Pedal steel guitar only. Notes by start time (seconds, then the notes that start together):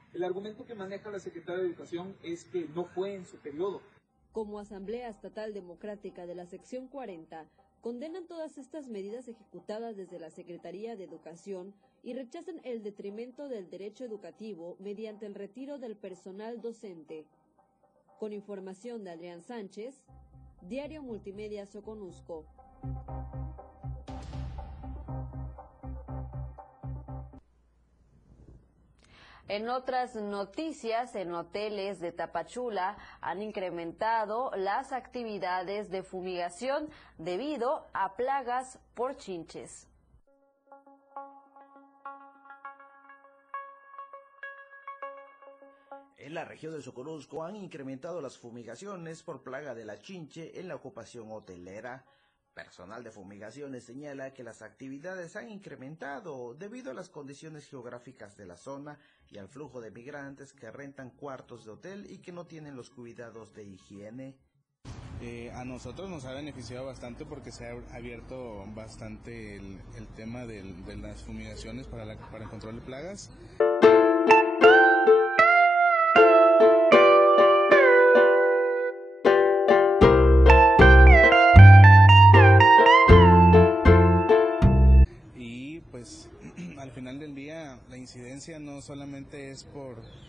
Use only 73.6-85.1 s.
74.31 A5
74.64 G5
75.39 F5
75.94 E5
76.16 F5
76.27 E5
76.92 D5
77.72 B4
80.50 A5
80.81 G5
81.07 E5
81.32 F5
81.59 G5
81.84 A5
82.09 A#5
82.34 G5
82.60 A#5
82.86 C6
83.13 A5